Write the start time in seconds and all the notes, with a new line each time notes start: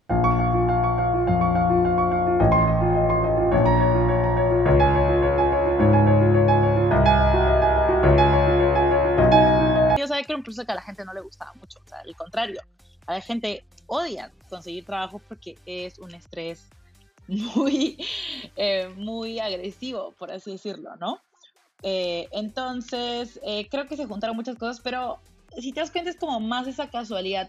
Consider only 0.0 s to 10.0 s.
0.09 A#1 F5
0.24 C#6
0.39 F5
0.54 F4
0.69 F5
0.83 C#6
0.98 F5
1.14 F4
1.27 F2 F5
1.41 C#6
1.55 F5
1.70 F4
1.85 F5
1.98 C#6
2.12 F5
2.26 F4
2.40 A1 D#5
2.52 C6
2.67 D#5
2.81 F4
2.95 D#5
3.10 C6
3.24 D#5
3.37 F4
3.52 A#1 C#5
3.66 A#5
3.80 C#5
3.94 F4
4.09 C#5
4.24 A#5
4.37 C#5
4.50 F4
4.65 C#2 C#5
4.80 G#5
4.95 C#5
5.08 F4
5.22 C#5
5.38 G#5
5.52 C#5
5.66 F4
5.79 G#2 C#5
5.93 G#5
6.07 C#5
6.21 F4
6.34 C#5
6.48 G#5
6.63 C#5
6.76 F4
6.91 C2 D#5
7.06 G#5
7.19 D#5
7.33 F#4
7.47 D#5
7.62 G#5
7.75 D#5
7.88 F#4
8.03 C#2 C#5
8.18 G#5
8.33 C#5
8.47 F4
8.60 C#5
8.75 G#5
8.91 C#5
9.04 F4
9.18 B1 D#5
9.31 D#4 G#5
9.47 D#5
9.60 D#4
9.76 D#5
9.90 G#5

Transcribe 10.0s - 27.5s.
Yo sabía que era un proceso que a la gente no le gustaba mucho, o sea, al contrario, a la gente odia conseguir trabajo porque es un estrés muy, eh, muy agresivo, por así decirlo, ¿no? entonces, creo que se juntaron muchas cosas, pero si te das cuenta es como más esa casualidad,